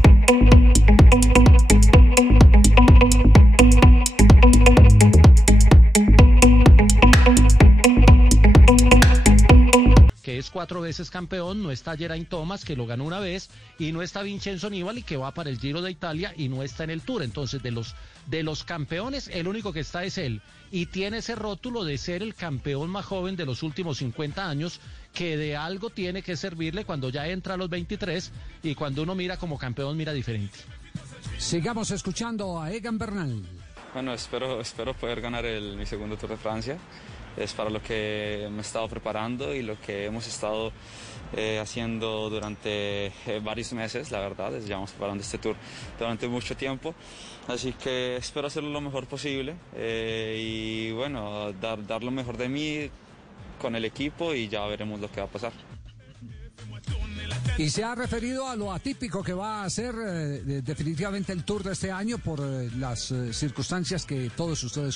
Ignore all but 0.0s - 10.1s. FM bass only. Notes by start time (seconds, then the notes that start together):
0.04 G#1
0.41 G#1
0.75 G#1
0.99 G#1
1.35 G#1
1.70 G#1
1.93 G#1
2.30 G#1
2.64 G#1
2.88 G#1
3.25 G#1
3.59 G#1
3.82 G#1
4.19 G#1
4.53 G#1
4.77 G#2
5.14 D#2
5.48 G#1
5.71 G#1
6.08 G#1
6.42 G#1
6.66 G#1
7.02 G#1
7.37 G#1
7.60 G#1
7.97 G#1
8.31 G#1
8.55 G#1
8.91 G#1
9.26 G#1
9.49 G#1
9.86 G#1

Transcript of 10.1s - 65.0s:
que es cuatro veces campeón, no está Geraint Thomas, que lo ganó una vez, y no está Vincenzo Nibali, que va para el Giro de Italia y no está en el Tour. Entonces, de los, de los campeones, el único que está es él. Y tiene ese rótulo de ser el campeón más joven de los últimos 50 años, que de algo tiene que servirle cuando ya entra a los 23 y cuando uno mira como campeón, mira diferente. Sigamos escuchando a Egan Bernal. Bueno, espero, espero poder ganar el, mi segundo Tour de Francia. Es para lo que me he estado preparando y lo que hemos estado eh, haciendo durante eh, varios meses, la verdad. es- Llevamos preparando este Tour durante mucho tiempo. Así que espero hacerlo lo mejor posible eh, y bueno, dar, dar lo mejor de mí con el equipo y ya veremos lo que va a pasar. Y se ha referido a lo atípico que va a ser eh, de- definitivamente el Tour de este año por eh, las eh, circunstancias que todos ustedes